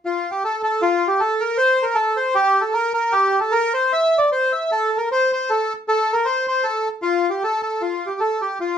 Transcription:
bandoneon
0.05 F4
0.31 G4
0.45 A4
0.63 A4
0.82 F4
1.08 G4
1.20 A4
1.40 A#4
1.58 C5
1.83 A#4
1.95 A4
2.17 C5
2.35 G4
2.61 A4
2.74 A#4
2.94 A#4
3.12 G4
3.40 A4
3.52 A#4
3.74 C5
3.93 E5
4.18 D5
4.32 C5
4.52 E5
4.72 A4
4.98 A#4
5.12 C5
5.33 C5
5.50 A4
5.88 A4
6.13 A#4
6.25 C5
6.48 C5
6.64 A4
7.02 F4
7.30 G4
7.44 A4
7.63 A4
7.82 F4
8.06 G4
8.20 A4
8.41 G4
8.60 F4

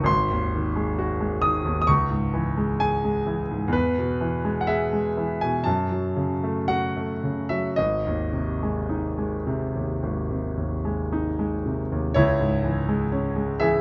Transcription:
grand piano
0.04 G#1 C6
0.31 D#2
0.55 D#3
0.76 G#3
0.99 F#4
1.20 G#3
1.42 D#3 D#6
1.65 D#2
1.82 D#6
1.87 C#2 C#6
2.10 G#2
2.34 E3
2.57 G#3
2.80 G#4 G#5
3.04 G#3
3.26 E3
3.51 G#2
3.68 E2
3.73 B4
3.98 B2
4.21 E3
4.45 G#3
4.61 F#5
4.67 G#4 E5
4.93 G#3
5.17 E3
5.41 B2 G#5
5.64 F#2 A5
5.91 F#3
6.16 C#3
6.43 A3
6.68 F#4 F#5
6.97 A3
7.24 C#3
7.49 F#3 E5
7.76 G#1 D#5
8.07 D#2
8.33 C3
8.63 G#3
8.89 D#4
9.18 G#3
9.47 C3
9.75 D#2
10.03 G#1
10.30 C3
10.57 D#2
10.85 G#3
11.12 D#4
11.39 G#3
11.66 C3
11.92 D#2
12.14 C#2 E4 C#5
12.40 G#2
12.64 E3
12.89 G#3
13.12 C#4
13.36 G#3
13.60 E3 G#4 E5

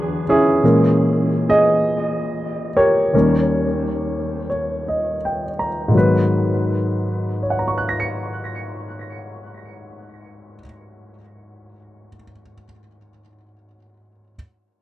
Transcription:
grand piano
Already playing: E2 D3 E3 F#3 B3 D4 G#4 B4
0.29 C#4 E4 G#4
0.63 A#2 E3 G#3 C#4 A#4
1.49 G#4 D#5
2.76 G4 A#4 C#5
3.13 D#2 D#3 G3 C#4 A#4
4.50 C#5
4.88 D#5
5.25 G5
5.59 A#5
5.88 G#2 D#3
5.94 F#3 B3 B4
7.43 C#5
7.50 F#5
7.59 A#5
7.68 C#6
7.78 F#6
7.89 A#6
8.00 C#7

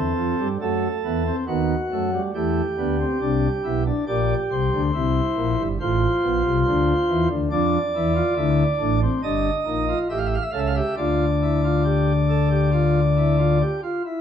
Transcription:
pipe organ
Already playing: E2 E3 C4 A4
0.16 F2 F3
0.39 G2 G3
0.61 F#2 F#3 A3 A4
1.05 E2 E3 B3
1.26 C4
1.47 D#2 D#3 B3 F#4
1.92 F#2 F#3 A3
2.13 G3
2.34 E2 E3 A3 G4
2.78 D2 D3 B3
3.00 C4
3.21 C2 C3 D4
3.64 B1 B2 E4
3.86 D4
4.07 A#1 A#2 G4 D5
4.51 C2 C3 C5
4.72 D2 D3
4.94 C2 C3 E4
5.36 A#1 A#2
5.59 G1 G2
5.80 A1 A2 F4 C5
6.23 B1 B2
6.46 C2 C3
6.67 D2 D3
7.09 E2 E3
7.30 D2 D3
7.51 F2 F3 D4 D5
7.95 E2 E3 E4
8.15 F4
8.36 D2 D3 E4
8.79 A1 A2 D4
9.02 C4
9.23 G1 G2 D4 D#5
9.66 A#1 A#2 D#4
9.89 F4
10.10 A1 A2 G4 E5
10.18 F5
10.26 E5
10.34 F5
10.42 E5
10.51 C#2 C#3 A4 F5
10.59 E5
10.66 F5
10.75 G4 E5
10.97 D2 D3 F4 D5
11.42 E4
11.64 F4
11.84 G4
12.29 A4
12.51 G4
12.72 F4
13.17 E4
13.39 F4
13.62 G4
13.83 F4
14.05 E4

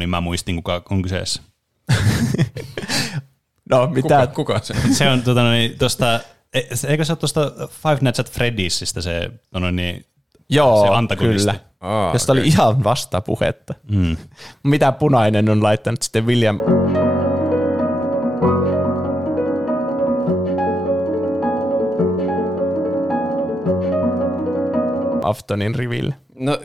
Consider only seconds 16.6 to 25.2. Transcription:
felt piano
16.67 F#1 F#2 C#5
16.84 C#4
16.95 D#5
17.02 B3
17.21 C#4 C#5
17.40 D#4
17.51 B4
17.61 C#4
17.78 B3 D#5
18.01 C#4
18.12 C#5
18.22 B3
18.41 F#1 F#2 B4 B5 C#6
18.48 D#6
18.63 C#4
18.72 D#5
18.84 B3
19.04 C#4 C#5
19.26 D#4
19.37 B4
19.46 C#4
19.67 B3 D#5
19.88 C#4
19.98 C#5
20.07 B3
20.27 F#2 C#5
20.46 C#4
20.58 G#5
20.67 A3
20.85 C#4 C#5
21.07 D#4
21.13 A4
21.23 C#4
21.42 B3 G#5
21.61 C#4
21.71 C#5
21.80 A3
21.99 F#2 A4
22.18 C#4
22.28 G#5
22.38 A3
22.57 C#4 C#5
22.75 D#4
22.85 A4
22.93 C#4
23.10 B3 G#5
23.29 C#4
23.38 C#5
23.49 A3
23.65 F#2 C#5
23.84 C#4
23.92 D#5
24.03 B3
24.20 C#4 C#5
24.38 D#4
24.46 B4
24.55 C#4
24.73 B3 D#5
24.93 C#4
25.01 C#5
25.12 B3

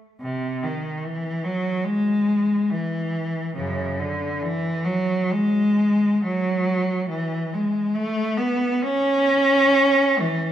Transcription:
cello
0.21 C3
0.63 D#3
1.04 E3
1.44 F#3
1.85 G#3
2.70 E3
3.56 F#2 C#3
4.00 D3
4.42 E3
4.85 F#3
5.32 G#3
6.21 F#3
7.09 E3
7.54 G#3
7.96 A3
8.37 B3
8.82 C#4
10.19 E3

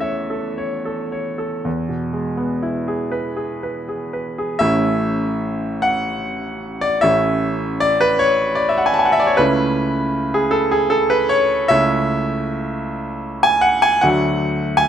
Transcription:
grand piano
Already playing: E2 E3 A3 C#4 E4 A4 F#5
0.00 C#5 E5
0.30 A4
0.58 C#5
0.85 A4
1.12 C#5
1.38 A4
1.65 E2
1.89 B2
2.13 G#3
2.37 B3
2.62 E4
2.88 G#4
3.12 B4
3.37 G#4
3.63 B4
3.88 G#4
4.13 B4
4.38 G#4
4.59 A1 A3 C#4 E4 E5
5.82 F#5
6.81 D5
7.01 A1 A3 C#4 E4 E5
7.80 D5
8.01 B4
8.19 C#5
8.55 D5
8.69 E5
8.78 F#5
8.86 G#5
8.94 A5
8.99 G#5
9.05 F#5
9.12 E5
9.20 D5
9.27 C#5
9.37 C#2 A3 C#4 E4 B4
10.34 G#4
10.51 A4
10.71 G#4
10.90 A4
11.10 B4
11.29 C#5
11.68 C#2 A3 C#4 E4 E5
13.43 G#5
13.61 F#5
13.82 G#5
14.01 D2 F#3 A3 D4 F#5
14.77 G#5

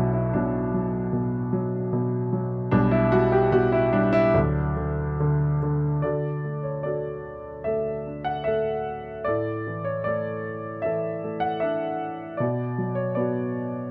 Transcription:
grand piano
Already playing: B1 B2 F#3 E4 F#4
0.13 E4
0.33 B2 F#3 D4
0.74 F#3
1.13 B2
1.53 F#3
1.93 B2
2.33 F#3
2.71 B1 B2 G3 D4
2.91 E4
3.12 G3 F#4
3.32 G4
3.52 B2 F#4
3.72 E4
3.93 G3 D4
4.13 E4
4.34 D2 D3 F#3 D4
4.77 D3
5.20 D3
5.63 D3
6.02 D3 F#4 A4 D5
6.44 A3
6.63 C#5
6.83 D4 F#4 A4 D5
7.64 A3 A4 E5
8.07 D4
8.25 F#5
8.44 A3 A4 E5
9.24 A2 A4 D5
9.67 E3
9.84 C#5
10.04 A3 A4 D5
10.82 E3 A4 E5
11.24 A3
11.40 F#5
11.60 D4 A4 E5
12.37 B2 F#4 D5
12.78 F#3
12.95 C#5
13.15 B3 F#4 D5

